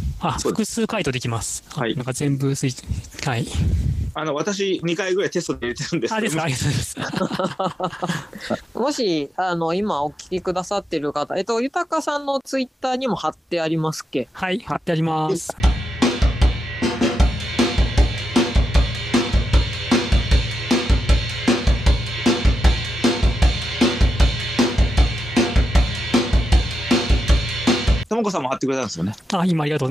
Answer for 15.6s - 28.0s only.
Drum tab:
CC |x-x-x---|xxxxxxxx|xxxxxxxx|xxxxxxxx|
SD |--o---oo|--o---o-|--o---o-|--o---o-|
BD |o--oo---|o--oo--o|o--oo--o|o--oo--o|

CC |xxxxxxxx|xxxxxxxx|xxxxxxxx|xxxxxxxx|
SD |--o---o-|--o---o-|--o---o-|--o---o-|
BD |o--oo--o|o--oo--o|o--oo--o|o--oo--o|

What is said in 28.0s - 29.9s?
ともこさんも貼ってくれたんですよね。あ、今ありがとう。